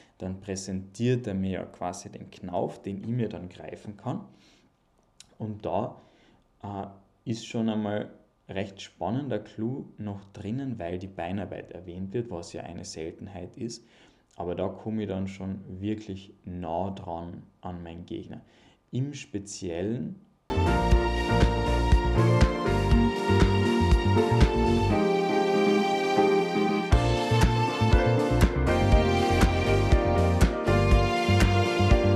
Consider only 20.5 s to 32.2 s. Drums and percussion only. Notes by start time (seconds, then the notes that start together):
20.66 open hi-hat
20.91 kick, closed hi-hat
21.16 open hi-hat
21.41 kick, snare, clap, closed hi-hat
21.66 open hi-hat
21.92 kick, closed hi-hat
22.18 open hi-hat
22.41 kick, snare, clap, closed hi-hat
22.66 open hi-hat
22.91 kick, closed hi-hat
23.16 open hi-hat
23.41 kick, snare, clap, closed hi-hat
23.65 open hi-hat
23.91 kick, closed hi-hat
24.17 open hi-hat
24.41 kick, snare, clap, closed hi-hat
24.66 open hi-hat
26.92 kick, crash
27.17 open hi-hat
27.42 kick, snare, clap
27.67 open hi-hat
27.93 kick, closed hi-hat
28.19 open hi-hat
28.42 kick, snare, clap, closed hi-hat
28.67 open hi-hat
28.92 kick, closed hi-hat
29.17 open hi-hat
29.42 kick, snare, clap, closed hi-hat
29.66 open hi-hat
29.92 kick, closed hi-hat
30.18 open hi-hat
30.41 kick, snare, clap, closed hi-hat
30.67 open hi-hat
30.91 kick, closed hi-hat
31.16 open hi-hat
31.41 kick, snare, clap, closed hi-hat
31.65 open hi-hat
31.91 kick, closed hi-hat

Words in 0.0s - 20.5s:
dann präsentiert er mir ja quasi den Knauf, den ich mir dann greifen kann. Und da äh, ist schon einmal recht spannender Clou noch drinnen, weil die Beinarbeit erwähnt wird, was ja eine Seltenheit ist. Aber da komme ich dann schon wirklich nah dran an meinen Gegner. Im Speziellen,